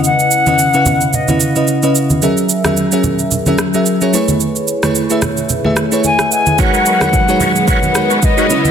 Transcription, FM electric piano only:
Already playing: C#3 C#4 E4 B4 D#5
0.47 C#3 C#4 E4 B4 D#5
0.74 C#3 C#4 E4 B4 F5
0.82 F#5
1.28 C#3 C#4 E4 B4 F#5
1.55 C#3 C#4 E4 B4 D#5
1.83 C#3 C#4 E4 B4 D#5
2.22 F#3 C#4 G#4 A#4 E5
2.65 F#3 C#4 G#4 A#4 E5
2.92 F#3 C#4 G#4 A#4 E5
3.47 F#3 C#4 G#4 A#4 E5
3.74 F#3 C#4 G#4 A#4 E5
4.01 F#3 C#4 G#4 A#4 C#5
4.13 A3 E4 G#4 B4 C#5
4.83 A3 E4 G#4 B4 C#5
5.10 A3 E4 G#4 B4 E5
5.64 A3 E4 G#4 B4 E5
5.92 A3 E4 G#4 B4 C#5
6.05 A4 C#5
6.20 C#5 E5
6.32 D#5 F#5
6.47 E5 G#5
6.59 G#3 D#4 F#4 A#4 B4 C#5
7.01 G#3 D#4 F#4 A#4 B4 C#5
7.28 G#3 D#4 F#4 A#4 B4 C#5
7.95 G#3 D#4 F#4 A#4 B4 C#5
8.37 G#3 D#4 F#4 A#4 B4 D#5
8.50 C#3 C#4 E4 B4 D#5

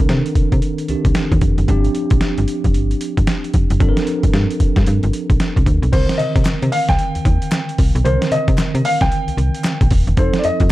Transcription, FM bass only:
0.09 C3
0.35 C3
0.52 C3
0.89 C2
1.05 C2
1.32 D#2
1.42 F1
1.58 F#1
1.69 G1
2.11 A#1
2.38 G1
2.65 F1
2.74 G1
3.18 G1
3.54 F1
3.71 F#1
3.81 G1
4.24 G1
4.34 G2
4.60 G2
4.77 G2
4.87 G2
5.03 G1
5.30 A#1
5.57 C2
5.66 D2
5.82 B1
5.93 C2
6.20 C3
6.36 C3
6.63 C3
6.89 C2
7.16 D#2
7.26 D#2
7.79 C2
7.95 B1
8.05 C2
8.31 C3
8.48 C3
8.75 C3
9.01 C2
9.28 C2
9.37 C2
9.81 A#1
9.91 D#1
10.07 E1
10.17 F1
10.45 F2
10.60 F2

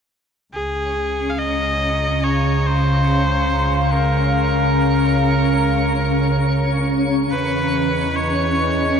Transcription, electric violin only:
0.54 G#4
1.30 F5
1.39 D#5
2.24 C#5
2.67 C5
3.92 A#4
7.31 B4
8.15 C#5

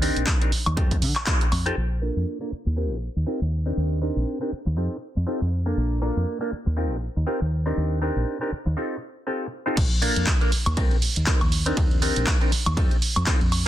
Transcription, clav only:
0.02 C4 D4 D#4 G4 A#4
0.41 C4 D4 D#4 G4 A#4
0.77 C4 D#4 F4 G4 A4
1.27 C4 D#4 F4 G4 A4
1.66 C4 D#4 F4 G4 A4
2.02 A#3 D4 F4 A4 A#4
2.41 A#3 D4 F4 A4 A#4
2.76 C4 D#4 F4 G4 A#4
3.26 C4 D#4 F4 G4 A#4
3.66 C4 D4 D#4 G4 A#4
4.02 C4 D4 D#4 G4 A#4
4.41 C4 D4 D#4 G4 A#4
4.77 C4 D#4 F4 G4 A4
5.27 C4 D#4 F4 G4 A4
5.66 A#3 D4 F4 A4 A#4
6.02 A#3 D4 F4 A4 A#4
6.41 A#3 D4 F4 A4 A#4
6.77 C4 D#4 F4 G4 A#4
7.27 C4 D#4 F4 G4 A#4
7.66 C4 D4 D#4 G4 A#4
8.02 C4 D4 D#4 G4 A#4
8.41 C4 D4 D#4 G4 A#4
8.77 C4 D#4 F4 G4 A4
9.27 C4 D#4 F4 G4 A4
9.66 C4 D#4 F4 G4 A4
10.02 A#3 D4 F4 A4 A#4
10.41 A#3 D4 F4 A4 A#4
10.77 C4 D#4 F4 G4 A#4
11.27 C4 D#4 F4 G4 A#4
11.66 C4 D4 D#4 G4 A#4
12.02 C4 D4 D#4 G4 A#4
12.41 C4 D4 D#4 G4 A#4
12.77 C4 D#4 F4 G4 A4
13.27 C4 D#4 F4 G4 A4

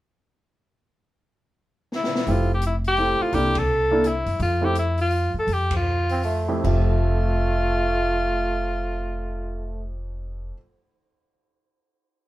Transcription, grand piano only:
2.28 A3 C4 E4 G4
2.98 A3 C4 E4 G4
3.33 A#3 D4 E4 A4
3.91 A#3 D4 E4 A4
4.61 A3 C4 E4 G4
6.48 F2 A3 C4 E4 G4
6.63 F2 F3 A3 G4 E5

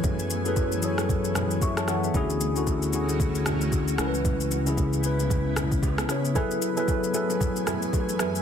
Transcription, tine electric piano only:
Already playing: F#3 E4 G#4 A4 B4 C#5
0.44 F#3 E4 G#4 A4 B4
0.82 F#3 E4 G#4 A4 C#5
1.62 E5 C#6
1.78 C#5 A5
1.89 A4 F#5
2.04 G#4 E5
2.13 D3 C#4 E4 F#4 G#4
2.55 D3 C#4 E4 F#4 A4
2.92 D3 C#4 E4 F#4 G#4
3.97 C#3 C#4 E4 A#4
4.07 B4
4.65 C#3 C#4 E4 G#4
5.03 C#3 C#4 E4 B4
6.08 C#3 C#4 E4 C#5
6.34 F#3 E4 G#4 A4 B4
6.76 F#3 E4 G#4 A4 B4
7.13 F#3 E4 G#4 A4 B4

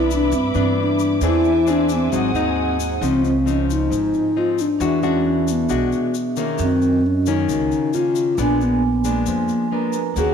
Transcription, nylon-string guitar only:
Already playing: C3 E3 B3 D4
0.32 G2
0.54 E3 B3 D4
1.23 E3 C4 D4 G#4
1.67 C4 D4 G#4
2.12 G#2 F#3 C4 D#4
2.35 F#3 C4 D#4
3.02 C#3 F3 C4 D#4
3.46 F3 C4 D#4
3.91 G#2
4.36 F3 C4 D#4
4.80 E3 G#3 D4 F#4
5.03 G#3 D4 F#4
5.69 B2 G#3 D4 F#4
6.37 D#3 A#3 C#4
6.60 F#2
7.27 D#3 A#3 C#4
7.49 C#3
7.94 D#3 A#3 C#4
8.38 A#2 G#3 B3 D4
9.05 G#3 B3 D4
9.27 F3
9.72 G#3 B3 D4
10.17 D#3 A#3 C#4 F#4

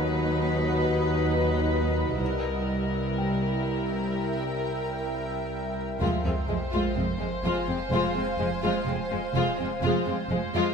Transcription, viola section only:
Already playing: F#3 D#4
2.21 G3 E4
6.01 G#3
6.26 G#3
6.50 G#3
6.74 G#3
6.98 G#3
7.21 G#3
7.44 G#3
7.68 G#3
7.91 G#3
8.16 G#3
8.40 G#3
8.64 G#3
8.88 G#3
9.12 G#3
9.37 G#3
9.61 G#3
9.85 G#3
10.09 G#3
10.32 G#3
10.55 G#3

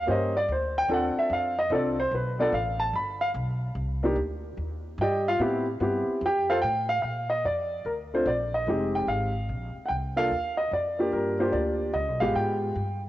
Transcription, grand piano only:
0.06 A#3 C#4 G4 C5
0.11 D#5
0.36 D5
0.52 C5
0.78 G5
0.89 C4 D4 F4 A4
0.93 F#5
1.19 E5
1.33 F5
1.59 D#5
1.71 C4 D4 F4 A4 D5
2.00 C5
2.15 B4
2.39 B3 D4 F4 A4 D5
2.54 F5
2.80 A5
2.95 B5
3.21 F5
4.03 A#3 D4 D#4 G4
5.01 G4 D5 D#5 G5
5.28 F4 F5
5.40 B3 C4 E4 G4
5.80 B3 C4 E4 G4
6.26 G4 G5
6.50 F4 A4 C5 F5
6.62 G5
6.89 F5
7.02 F5
7.30 D#5
7.45 D5
7.86 A#4
8.14 A3 C4 D4 F4 C5
8.27 D5
8.54 D#5
8.68 G#3 C4 D#4 G4
8.95 G5
9.08 F5
9.86 F#5 G5
10.16 A#3 D4 F4 A4 F5
10.57 D#5
10.73 D5
10.99 A#3 D4 F4 G4
11.13 A#4
11.39 A#3 D4 F4 G4 C5
11.52 D5
11.94 D#5
12.20 G#3 B3 F4 G4 F5
12.36 G5

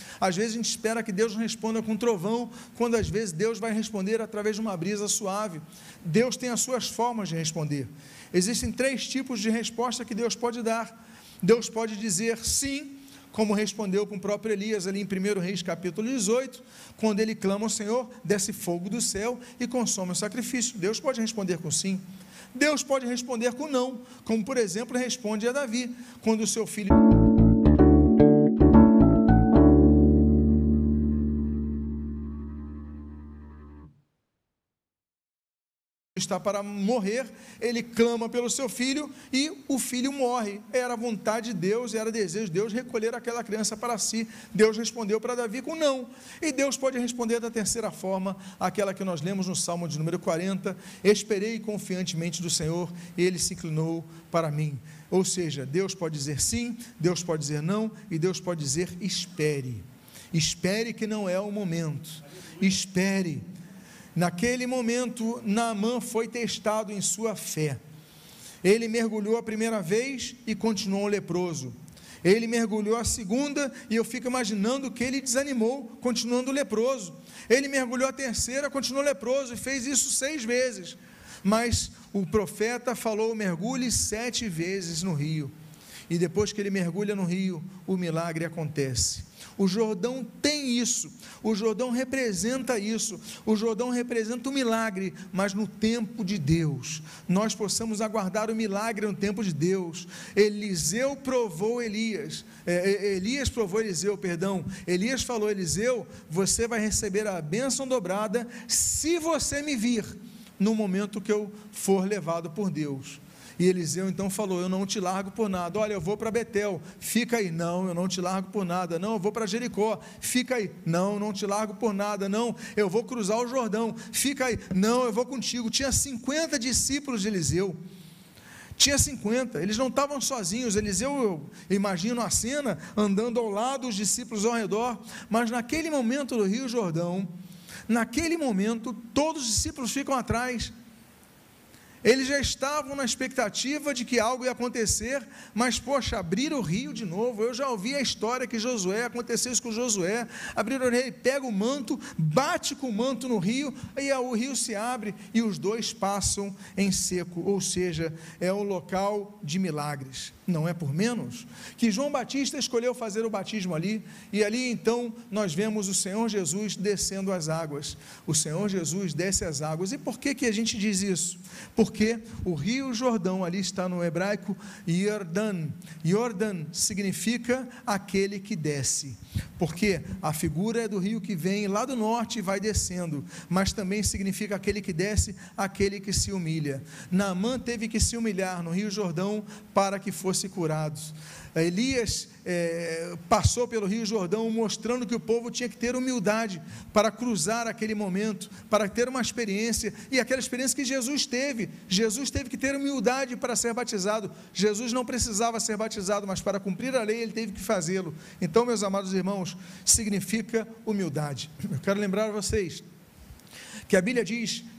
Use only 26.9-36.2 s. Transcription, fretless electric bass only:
26.98 muted fretless electric bass stroke
27.11 A1
27.26 muted fretless electric bass stroke
27.38 A1
27.65 D2
27.79 D2
28.20 D3
28.60 D2
28.73 D2
28.87 muted fretless electric bass stroke
29.00 A1
29.15 muted fretless electric bass stroke
29.28 A1
29.56 D2

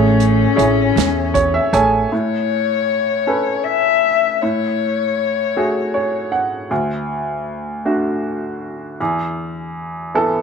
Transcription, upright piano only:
Already playing: A3 G#4 C#5
0.56 E4 G#4 C#5
1.34 C#5
1.54 E5
1.73 G#4 A4 C#5 G#5
2.12 A2
3.27 C#4 A4 B4
4.43 A2
5.56 A3 F#4 G#4
5.94 C#5
6.32 F#5
6.71 D2
7.85 A3 D4 F#4
9.01 E2
10.14 E3 B3 E4 A4

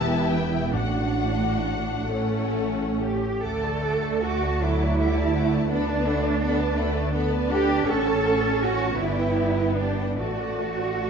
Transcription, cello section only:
Already playing: E2
0.75 A2
2.10 A2
3.01 G4
3.44 A4
4.24 F#4
4.63 E4
5.73 D4
7.52 G4
7.88 A4
8.62 F#4
9.00 E4
9.78 D4
10.19 F#4

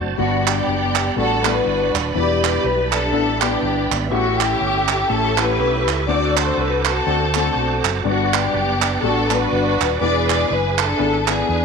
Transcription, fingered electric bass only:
Already playing: F#1
0.18 G1
0.67 F#1
1.17 A1
1.66 G1
1.94 D#1
2.15 E1
2.64 B1
3.13 A1
3.62 G1
3.91 G#1
4.12 A1
4.61 G1
5.10 A1
5.59 B1
5.88 C#2
6.08 D2
6.57 C2
7.06 D2
7.55 B1
7.84 F#1
8.05 G1
8.54 F#1
9.03 A1
9.52 G1
9.81 D#1
10.01 E1
10.50 F#1
11.00 G#1
11.49 E2

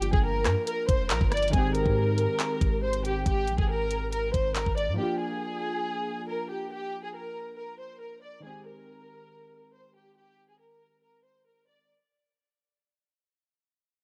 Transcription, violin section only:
Already playing: G4
0.13 G#4
0.24 A#4
0.67 A#4
0.89 C5
1.10 A#4
1.32 D5
1.53 G#4
1.75 A#4
2.83 C5
3.05 G4
3.26 G4
3.59 G#4
3.69 A#4
4.12 A#4
4.34 C5
4.55 A#4
4.77 D5
4.99 G4
5.20 G#4
6.28 A#4
6.50 G4
6.71 G4
7.03 G#4
7.14 A#4
7.58 A#4
7.79 C5
8.01 A#4
8.23 D5
8.44 G#4
8.66 A#4
9.74 C5
9.95 G4
10.17 G4
10.49 G#4
10.60 A#4
11.03 A#4
11.25 C5
11.46 A#4
11.68 D5

